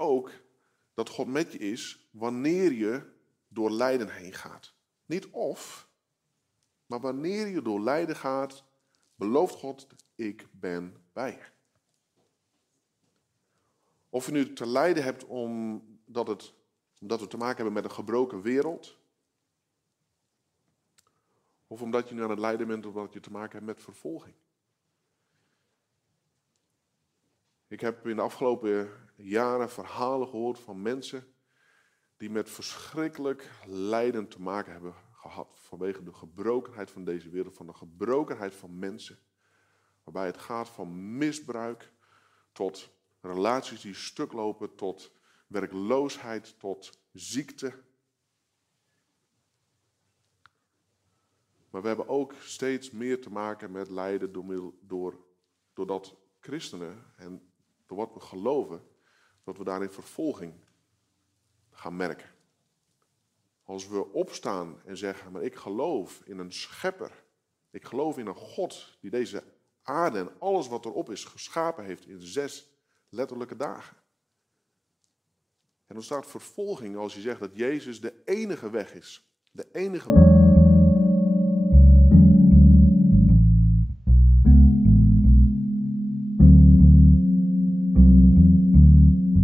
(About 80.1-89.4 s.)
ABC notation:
X:1
M:4/4
L:1/16
Q:"Swing 16ths" 1/4=77
K:Edor
V:1 name="Tine electric piano"
[Dd]6 z8 z2 | z16 | z16 |]
V:2 name="Tine electric piano" clef=bass
[E,F,^G,c]8- [E,F,G,c]2 [D,F,G,C]2 z4 | z6 [C,^G,B,]2 z8 | [E,F,=C]6 z2 [E,F,C]2 z6 |]
V:3 name="Fingered electric bass" clef=bass
E,,2 E,,2 z4 C,,2 E,, z D,,2 z ^G,,, | A,,,3 z B,,,2 C,, z A,,,2 B,,, z4 z | D,,2 D,,2 z4 =C,,2 E,, z D,,2 z F,,, |]